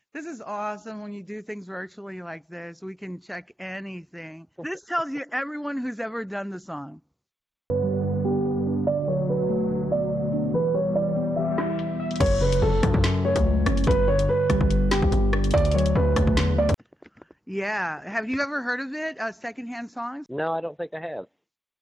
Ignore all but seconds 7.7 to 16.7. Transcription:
7.70 8.04 G2 medium
7.70 8.85 G2 medium
7.70 8.45 D3 medium
7.70 8.85 D3 medium
7.70 8.85 B3 medium
7.70 8.21 B4 medium
7.83 8.87 G3 medium
7.83 closed hi-hat medium
8.04 8.87 G2 medium
8.04 closed hi-hat medium
8.25 8.87 B3 medium
8.25 8.83 G4 medium
8.25 closed hi-hat medium
8.45 closed hi-hat medium
8.66 8.87 D4 medium
8.77 closed hi-hat medium
8.84 10.52 D2 medium
8.84 12.17 B2 medium
8.84 9.28 D3 medium
8.84 10.52 F#3 medium
8.84 9.06 D5 loud
8.84 closed hi-hat medium
8.91 closed hi-hat medium
8.98 closed hi-hat medium
9.05 10.12 F#3 medium
9.05 9.27 C#5 medium
9.05 closed hi-hat medium
9.12 closed hi-hat medium
9.19 closed hi-hat medium
9.29 9.69 D3 medium
9.29 9.88 B4 medium
9.50 10.54 A3 medium
9.50 closed hi-hat medium
9.70 10.54 D3 medium
9.70 closed hi-hat medium
9.91 10.54 B3 medium
9.91 10.50 D5 medium
10.02 closed hi-hat medium
10.33 10.54 D4 medium
10.33 closed hi-hat medium
10.44 closed hi-hat soft
10.51 12.19 E2 medium
10.51 10.94 E3 medium
10.51 12.19 G3 medium
10.51 10.73 B4 medium
10.51 closed hi-hat medium
10.57 closed hi-hat medium
10.74 11.79 G3 medium
10.74 10.93 C#5 medium
10.86 closed hi-hat medium
10.95 11.36 E3 medium
10.95 11.35 D5 medium
11.16 12.20 B3 medium
11.16 closed hi-hat medium
11.36 12.21 E3 medium
11.36 12.16 E5 medium
11.36 closed hi-hat medium
11.58 12.20 E4 medium
11.58 snare loud
11.58 closed hi-hat medium
11.79 closed hi-hat medium
12.00 12.20 E5 medium
12.11 closed hi-hat soft
12.16 closed hi-hat medium
12.20 12.60 F#1 loud
12.20 12.61 F#2 medium
12.20 12.39 C#5 loud
12.20 kick loud
12.20 closed hi-hat medium
12.20 crash loud
12.26 closed hi-hat medium
12.41 13.46 C#3 medium
12.41 12.60 B4 medium
12.52 closed hi-hat medium
12.62 12.82 F#1 loud
12.62 13.03 F#2 medium
12.62 13.21 A4 medium
12.83 12.94 F#2 loud
12.83 13.87 F#3 medium
12.83 kick loud
12.83 cross-stick medium
12.83 closed hi-hat medium
12.94 13.34 F#2 loud
12.94 kick loud
13.04 13.87 F#2 medium
13.04 snare loud
13.04 closed hi-hat medium
13.25 13.87 A3 medium
13.25 13.84 C#5 medium
13.36 13.65 C#2 loud
13.36 kick loud
13.36 closed hi-hat medium
13.66 13.86 F#1 loud
13.66 13.87 C#4 medium
13.66 cross-stick loud
13.66 closed hi-hat medium
13.77 closed hi-hat soft
13.84 14.27 G1 loud
13.84 14.28 G2 loud
13.84 14.06 B4 loud
13.84 kick loud
13.84 closed hi-hat medium
13.91 closed hi-hat medium
14.08 15.12 D3 medium
14.08 14.27 C#5 medium
14.19 closed hi-hat medium
14.29 14.69 G2 medium
14.29 14.88 B4 medium
14.50 14.60 G1 loud
14.50 15.54 G3 loud
14.50 kick loud
14.50 cross-stick medium
14.50 closed hi-hat medium
14.61 14.93 G1 loud
14.61 kick loud
14.70 15.54 G2 medium
14.70 closed hi-hat medium
14.91 15.02 F#1 loud
14.91 15.54 B3 medium
14.91 15.50 G4 medium
14.91 snare loud
14.91 closed hi-hat medium
15.02 15.12 G1 loud
15.02 kick loud
15.12 15.52 G1 loud
15.12 closed hi-hat medium
15.33 15.54 D4 medium
15.33 cross-stick loud
15.44 closed hi-hat medium
15.51 15.94 D2 loud
15.51 15.94 D3 medium
15.51 15.73 D5 loud
15.51 kick loud
15.51 closed hi-hat medium
15.58 closed hi-hat medium
15.65 closed hi-hat medium
15.71 16.74 F#3 medium
15.71 15.93 C#5 medium
15.71 closed hi-hat medium
15.78 closed hi-hat medium
15.86 closed hi-hat medium
15.95 16.15 D2 loud
15.95 16.36 D3 medium
15.95 16.54 B4 medium
16.16 16.39 D2 loud
16.16 16.74 A3 medium
16.16 kick loud
16.16 cross-stick medium
16.16 closed hi-hat medium
16.27 kick loud
16.37 16.55 E2 loud
16.37 16.74 D3 medium
16.37 snare loud
16.37 closed hi-hat medium
16.53 16.68 D2 loud
16.58 16.74 B3 medium
16.58 16.74 D5 medium
16.69 16.74 D2 loud
16.69 kick loud
16.69 closed hi-hat medium

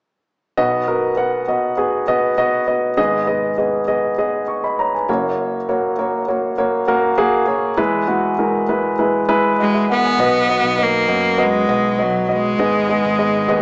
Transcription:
0.57 2.94 B1 medium
0.57 2.94 B2 medium
0.57 0.80 B3 medium
0.57 0.81 F#4 medium
0.57 0.80 D#5 medium
0.88 1.11 B3 medium
0.88 1.11 F#4 medium
0.88 1.10 A#4 medium
1.17 1.40 B3 medium
1.17 1.40 F#4 medium
1.17 1.40 F#5 medium
1.48 1.71 B3 medium
1.48 1.71 F#4 medium
1.48 1.71 D#5 medium
1.77 2.00 B3 medium
1.77 2.00 F#4 medium
1.77 2.01 G#4 medium
2.08 2.31 B3 medium
2.08 2.31 F#4 medium
2.08 2.31 D#5 medium
2.38 2.61 B3 medium
2.38 2.61 F#4 medium
2.38 2.61 D#5 medium
2.67 2.90 B3 medium
2.67 2.90 F#4 medium
2.67 2.91 D#5 medium
2.97 5.04 G#1 medium
2.97 5.04 G#2 medium
2.97 3.21 B3 medium
2.97 3.20 G#4 medium
2.97 3.21 D#5 medium
3.27 3.50 B3 medium
3.27 3.50 G#4 medium
3.27 3.50 D#5 medium
3.58 3.81 B3 medium
3.58 3.81 G#4 medium
3.58 3.81 D#5 medium
3.88 4.11 B3 medium
3.88 4.11 G#4 medium
3.88 4.11 D#5 medium
4.18 4.41 B3 medium
4.18 4.41 G#4 medium
4.18 4.41 D#5 medium
4.48 4.62 C#6 soft
4.64 4.78 D#5 soft
4.64 4.78 B5 medium
4.79 4.93 C#5 soft
4.79 4.93 A#5 medium
4.94 5.22 B4 soft
4.94 5.22 G#5 soft
5.09 7.45 F#1 medium
5.09 7.45 F#2 medium
5.09 5.57 A#3 medium
5.09 5.57 F#4 medium
5.09 5.57 C#5 medium
5.69 5.91 A#3 medium
5.69 5.91 F#4 medium
5.69 5.91 C#5 medium
5.99 6.21 A#3 medium
5.99 6.21 F#4 medium
5.99 6.21 C#5 medium
6.28 6.51 A#3 medium
6.28 6.51 F#4 medium
6.28 6.51 C#5 medium
6.58 6.81 A#3 medium
6.58 6.81 F#4 medium
6.58 6.81 C#5 medium
6.88 7.11 A#3 medium
6.88 7.11 F#4 medium
6.88 7.11 A#4 medium
7.18 7.41 A#3 medium
7.18 7.41 F#4 medium
7.18 7.41 G#4 medium
7.47 7.70 A#3 medium
7.47 7.71 F#4 medium
7.47 7.71 C#5 medium
7.77 10.14 E2 medium
7.77 10.14 E3 medium
7.77 8.01 G#3 medium
7.77 8.01 E4 medium
7.77 8.01 B4 medium
8.08 8.31 G#3 medium
8.08 8.31 E4 medium
8.08 8.31 F#4 medium
8.38 8.61 G#3 medium
8.38 8.61 E4 medium
8.38 8.61 A#4 medium
8.69 8.91 G#3 medium
8.69 8.92 E4 medium
8.69 8.92 B4 medium
8.99 9.22 G#3 medium
8.99 9.21 E4 medium
8.99 9.22 B4 medium
9.28 9.51 G#3 medium
9.28 9.51 E4 medium
9.28 9.51 B4 loud
9.59 9.88 G#3 medium
9.59 9.73 F#4 soft
9.59 9.73 D#5 medium
9.74 9.88 G#4 soft
9.74 9.88 E5 medium
9.90 10.84 B3 medium
9.90 10.04 A#4 soft
9.90 10.04 F#5 medium
10.05 10.33 B4 soft
10.05 10.33 G#5 soft
10.19 10.61 B1 medium
10.19 11.05 B2 medium
10.19 10.42 B3 medium
10.19 10.42 F#4 medium
10.19 10.42 D#5 medium
10.49 10.72 B3 medium
10.49 10.72 F#4 medium
10.49 10.72 D#5 medium
10.64 11.05 B1 medium
10.78 11.01 B3 medium
10.78 11.02 F#4 medium
10.78 11.01 D#5 medium
10.83 11.44 A#3 medium
11.08 11.65 F#2 medium
11.08 11.31 B3 medium
11.08 11.31 F#4 medium
11.08 11.31 D#5 medium
11.38 11.61 B3 medium
11.38 11.61 F#4 medium
11.38 11.61 D#5 medium
11.42 12.04 G#3 medium
11.69 12.55 B1 medium
11.69 11.92 B3 medium
11.69 11.92 F#4 medium
11.69 11.92 D#5 medium
11.99 12.21 B3 medium
11.99 12.22 F#4 medium
11.99 12.22 D#5 medium
12.03 12.33 F#3 medium
12.29 13.62 G#3 medium
12.29 12.52 B3 medium
12.29 12.52 F#4 medium
12.29 12.52 D#5 medium
12.58 13.00 G#1 medium
12.58 13.45 G#2 medium
12.58 12.82 B3 medium
12.58 12.82 G#4 medium
12.58 12.82 D#5 medium
12.89 13.12 B3 medium
12.89 13.12 G#4 medium
12.89 13.12 D#5 medium
13.05 13.46 G#1 medium
13.19 13.42 B3 medium
13.19 13.42 G#4 medium
13.19 13.42 D#5 medium
13.48 13.62 D#2 medium
13.48 13.62 B3 medium
13.48 13.62 G#4 medium
13.48 13.62 D#5 medium

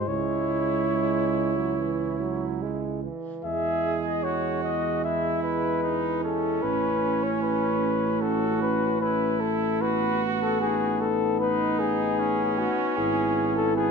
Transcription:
0.06 3.07 C#2 soft
0.06 0.83 G#3 soft
0.06 3.11 E4 soft
0.06 2.99 E4 soft
0.06 2.61 C#5 medium
0.93 1.59 G#3 soft
1.57 1.77 F#3 soft
1.78 2.19 E3 soft
2.19 2.64 F#3 soft
2.62 3.03 G#3 soft
3.03 3.43 E3 soft
3.44 6.60 E2 soft
3.44 6.65 G#3 soft
3.44 10.30 E4 soft
3.44 4.26 G#4 soft
3.44 4.00 E5 medium
4.05 4.24 D#5 medium
4.23 5.04 F#4 soft
4.23 4.63 C#5 medium
4.63 5.02 D#5 medium
5.04 5.82 E4 soft
5.04 5.43 E5 medium
5.43 6.22 B4 medium
5.83 6.23 D#4 soft
6.23 8.17 C#4 medium
6.23 6.64 A4 medium
6.62 12.67 A1 soft
6.62 9.64 C#4 soft
6.62 7.25 B4 medium
7.23 7.41 C#5 medium
7.42 8.23 B4 medium
8.21 9.04 F#4 medium
8.21 8.61 A4 medium
8.62 9.00 B4 medium
9.01 9.83 E4 soft
9.01 9.42 B4 medium
9.40 9.83 A4 medium
9.81 13.91 B3 medium
9.81 11.13 F#4 medium
9.81 10.25 B4 medium
10.42 10.61 A4 medium
10.61 12.99 D#4 medium
10.61 11.02 G#4 medium
11.01 11.39 A4 medium
11.40 12.21 D#4 medium
11.40 11.81 B4 medium
11.79 12.60 G#4 medium
12.20 13.75 C#4 medium
12.59 12.98 F#4 medium
12.97 13.91 G#1 medium
12.97 13.91 E4 medium
12.97 13.55 G#4 medium
13.56 13.76 A4 medium
13.76 13.91 B3 medium
13.76 13.91 G#4 medium

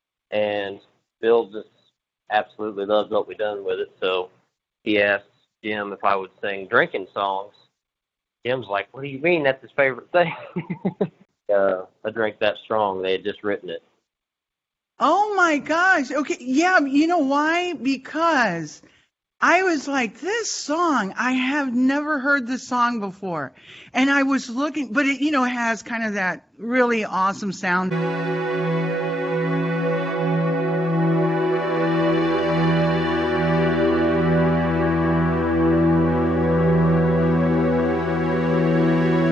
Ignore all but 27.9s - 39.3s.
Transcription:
27.90 39.31 E3 medium
27.90 30.15 C#4 medium
27.90 39.31 F#4 medium
27.90 32.76 B4 medium
27.90 30.13 C#5 medium
30.14 39.31 E2 medium
30.14 39.31 E3 medium
30.14 39.31 B3 medium
30.31 39.31 E4 medium
30.49 35.84 D5 medium
30.84 39.31 G4 medium
35.54 39.31 C#5 medium

